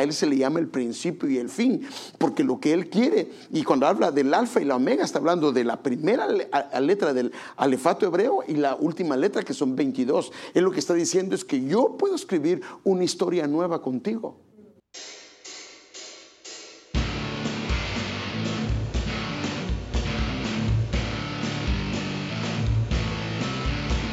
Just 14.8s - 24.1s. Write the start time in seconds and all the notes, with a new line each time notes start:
14.94 closed hi-hat
15.45 closed hi-hat
15.94 closed hi-hat
16.45 closed hi-hat
16.94 D2 A2 D3, kick, snare, open hi-hat
17.44 snare, open hi-hat
17.69 G2 D3 G3, kick, crash
17.96 snare
18.32 A2 E3 A3
18.44 snare, open hi-hat
18.57 D2 A2
18.69 kick
18.94 kick, snare, open hi-hat
19.07 D2 A2 D3
19.31 G2 D3 G3
19.43 snare, open hi-hat
19.57 muted distorted electric guitar stroke
19.69 kick
19.94 kick, snare, open hi-hat
20.06 D2 A2 D3
20.19 kick
20.30 C3 G3
20.43 D2 A2, snare, open hi-hat
20.56 D2 A2
20.68 kick
20.93 D2 A2 D3, kick, snare, open hi-hat
21.42 snare, open hi-hat
21.67 G2 D3 G3, kick
21.92 snare, open hi-hat
22.29 A2 E3 A3
22.42 snare, open hi-hat
22.55 D2 A2
22.67 kick
22.91 A2 E3 A3, kick, snare, open hi-hat
23.40 C3 G3 C4, snare, open hi-hat
23.65 D2 A2 D3, kick
23.90 G2 D3, kick, snare, open hi-hat
24.02 D2 A2 D3